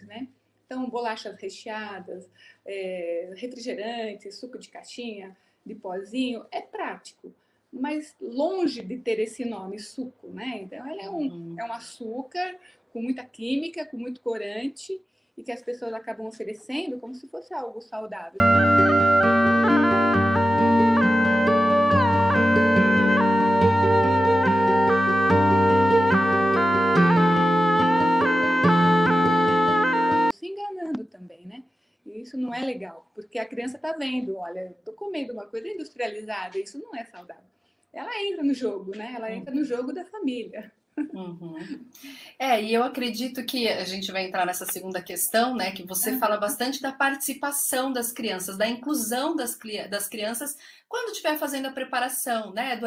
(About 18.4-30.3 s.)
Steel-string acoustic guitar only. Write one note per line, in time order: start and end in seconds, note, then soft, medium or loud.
18.40 20.13 G2 medium
18.40 19.22 A#3 medium
18.40 18.54 D4 medium
18.40 18.78 G4 soft
18.54 18.99 D4 soft
18.78 19.46 G4 medium
19.00 19.69 D4 medium
19.23 20.58 A#3 medium
19.46 19.91 G4 medium
19.70 20.35 D4 medium
19.91 20.79 G4 soft
20.14 21.90 G2 medium
20.36 21.24 D4 soft
20.58 22.35 A#3 soft
20.79 21.45 A4 soft
21.03 22.76 G3 soft
21.25 21.69 D4 medium
21.47 21.91 A4 medium
21.70 22.12 D4 soft
21.91 23.60 G2 medium
22.13 22.96 D4 soft
22.35 24.03 A#3 medium
22.56 23.19 A4 medium
22.76 24.45 G3 medium
22.97 23.39 D4 soft
23.40 23.70 D4 soft
23.61 25.29 G2 medium
23.61 24.24 A#4 medium
23.83 24.66 G4 soft
24.03 25.69 C4 medium
24.25 24.86 A#4 medium
24.45 26.10 G3 medium
24.68 25.08 G4 medium
24.87 25.29 A#4 medium
25.09 25.50 G4 soft
25.30 27.04 G2 medium
25.30 25.89 A#4 medium
25.51 26.31 G4 soft
25.70 27.36 C4 medium
25.90 26.52 A#4 medium
26.12 26.95 G3 medium
26.32 26.73 G4 soft
26.54 26.95 A#4 medium
26.74 27.03 G4 soft
26.95 28.63 F3 medium
26.95 27.58 A4 medium
27.16 27.99 D#4 medium
27.36 27.78 C4 medium
27.79 29.04 C4 medium
28.00 28.42 D#4 medium
28.21 28.63 A4 medium
28.43 28.83 D#4 soft
28.63 30.31 F3 medium
28.63 29.24 A4 medium
28.84 29.67 D#4 medium
29.06 29.47 C4 medium
29.25 29.89 A4 medium
29.48 30.31 C4 medium
29.68 30.10 D#4 medium
30.11 30.31 D#4 soft